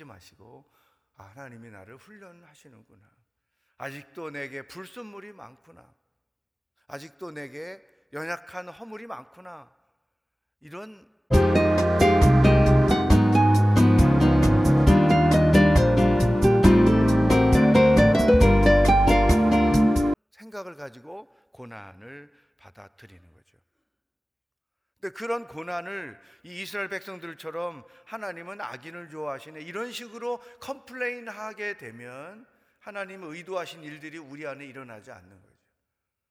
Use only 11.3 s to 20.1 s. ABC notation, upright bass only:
X:1
M:4/4
L:1/16
Q:1/4=136
K:Fdor
V:1 name="Upright bass" clef=bass
F,,8 C,,4 C,, z F,,2 | A,,8 _D,,4 A,,, z D,,2 | E,,8 B,,,4 B,,, z B,,,2 | =A,,,8 D,,4 A,,, z D,,2 |
G,,,8 D,,4 D,, z G,,,2 |]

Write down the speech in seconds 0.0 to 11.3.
마시고 아, 하나님이 나를 훈련하시는구나. 아직도 내게 불순물이 많구나. 아직도 내게 연약한 허물이 많구나. 이런